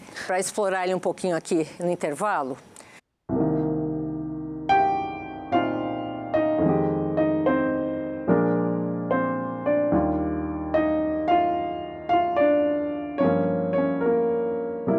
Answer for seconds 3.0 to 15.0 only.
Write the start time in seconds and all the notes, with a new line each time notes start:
3.29 C2 C3
3.36 A#3
3.40 D#3
4.69 G4 G5
5.52 A#2 C4 D#4 F4 F5
6.34 D#4 D#5
6.58 F2 D#3
6.66 G#3 G4
7.17 D#4 D#5
7.46 C4 C5
8.27 A#2 F3 G#3 A#3 D4 A#4
9.11 C4 C5
9.66 D4 D5
9.92 D#2 D#3 G3 F4
10.74 D#4 D#5
11.28 F4 F5
12.09 F5
12.13 F4
12.36 D4 D5
13.18 G2 C#5
13.22 F3 A#3 C#4
13.73 C#5
13.78 C#4
14.01 A#4
14.06 A#3
14.87 C3 G3 A#3 E4